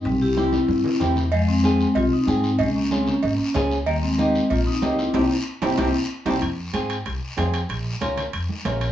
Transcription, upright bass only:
X:1
M:4/4
L:1/8
Q:1/4=188
K:Fm
V:1 name="Upright bass" clef=bass
C,,4 G,, z =E,,2 | F,,4 C,, z A,,2 | D,,4 A,,, z D,,2 | E,,4 B,,, z D,,2 |
C,, z2 C,, C,, z2 C,, | F,,2 A,,2 C,, z F,,2 | B,,,2 D,,2 F,, z B,,,2 |]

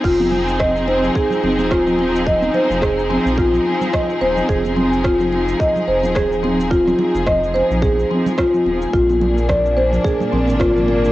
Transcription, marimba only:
X:1
M:4/4
L:1/16
Q:"Swing 16ths" 1/4=108
K:Fdor
V:1 name="Marimba"
F4 e z c2 A2 C z F4 | e z c2 A2 C z F4 e z c2 | A2 C z F4 e z c2 A2 C z | F4 e z c2 A2 C z F4 |
F4 d z c2 A2 C z F4 |]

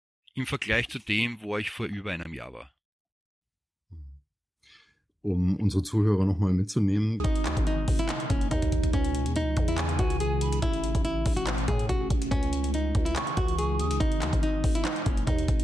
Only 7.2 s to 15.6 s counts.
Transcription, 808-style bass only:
X:1
M:4/4
L:1/16
Q:1/4=142
K:C#m
V:1 name="808-style bass" clef=bass
G,,,2 D,, G,,,3 G,,,2 z2 F,,,2 D,,4 | C,,3 E,,3/2 C,,3/2 E,,4 C,,6 | A,,,3 A,,,3 A,,,4 A,,2 A,,,2 A,,,2 | C,,6 C,,2 z2 C,,4 D,, C,, |
G,,,2 D,, G,,,3 G,,,2 z2 F,,,2 D,,2 G,,,2 |]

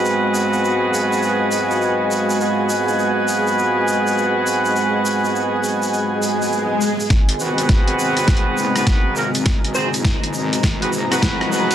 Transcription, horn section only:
X:1
M:4/4
L:1/16
Q:"Swing 16ths" 1/4=102
K:G#dor
V:1 name="Horn section"
[B,^B,FG=B]16 | [B,^B,FG=B]16- | [B,^B,FG=B]16 | z2 [B,^B,FG=B]8- [=B,^B,FG=B] [=B,^B,FG=B]3 [A,^B,FGA] z |
z2 [^B,FG^B] z6 [=B,^B,FG=B] z [=B,^B,FG=B]3 [=B,^B,FG=B]2 |]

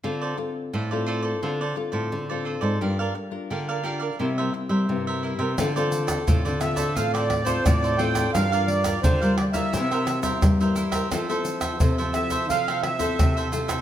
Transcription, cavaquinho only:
X:1
M:4/4
L:1/16
Q:1/4=87
K:Dm
V:1 name="Cavaquinho"
[FAcd] [Acd] z2 [FAcd] [Acd] [FAcd] [Acd] [FAcd] [Acd] z [Acd]2 [Acd] [FAcd] [Acd] | [GBdf] [Bdf] z2 [GBdf] [Bdf] [GBdf] [Bdf] [EBce] [Bce] z [Bce]2 [Bce] [EBce] [Bce] | [FAcd] [Acd]2 [Acd] [FAcd] [Acd] z [Acd] [FAcd] [Acd] z [Acd]2 [Acd] [FAcd] [Acd] | [GBdf] [Bdf]2 [Bdf] [GBdf] [Bdf] z [Bdf] [EBce] [Bce] z [Bce]2 [Bce] [EBce] [Bce] |
[FAce] [Ace]2 [Ace] [FAce] [Ace] z [Ace] [FAce] [Ace] z [Ace]2 [Ace] [FAce] [Ace] |]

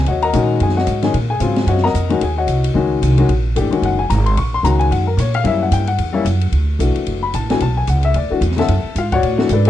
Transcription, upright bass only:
X:1
M:4/4
L:1/8
Q:"Swing" 1/4=222
K:Ebdor
V:1 name="Upright bass" clef=bass
E,,2 B,,2 G,,2 A,,2 | B,,2 A,,2 G,,2 F,,2 | E,,2 C,,2 D,,2 C,,2 | B,,,2 A,,, z G,,,2 A,,,2 |
B,,,2 D,,2 G,,2 B,,2 | G,,2 =G,,2 _F,,2 _G,,2 | [K:Bdor] D,,2 B,,, z F,,,2 A,,,2 | B,,,2 C,,2 D,, z E,,2 |
F,, z G,,2 A,,2 G,,2 |]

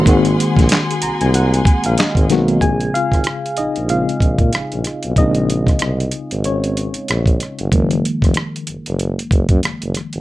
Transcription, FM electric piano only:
X:1
M:4/4
L:1/16
Q:"Swing 16ths" 1/4=94
K:Bbm
V:1 name="FM electric piano"
z6 b a g3 f e4 | [Aa]2 [Ff]4 [Ee]2 [Ff]8 | [Ee]8 [Dd]6 z2 | z16 |]
V:2 name="FM electric piano" clef=bass
[E,A,B,CG]6 z8 [E,A,B,CG]2 | [D,A,C]8 [D,A,C]2 z6 | [D,A,C]2 z12 z2 | [E,F,A,B,]16 |]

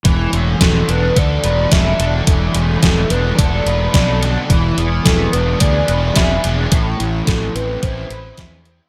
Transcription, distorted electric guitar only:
X:1
M:4/4
L:1/8
Q:1/4=108
K:Emix
V:1 name="Distorted electric guitar"
E, A, A, D A B A D | E, A, A, D A B A D | E, B, B, D G B G D | A,, E, A, =C E B E C |]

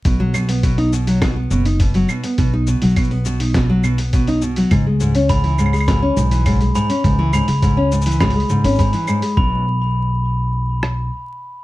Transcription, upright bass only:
X:1
M:4/4
L:1/16
Q:1/4=103
K:B
V:1 name="Upright bass" clef=bass
B,,,8- B,,,2 F,,,4 z2 | B,,,3 B,,,12- B,,, | C,,8- C,,2 B,,,4 z2 | C,,3 C,,6- C,, C,, G,,, z4 |
B,,,12 z4 |]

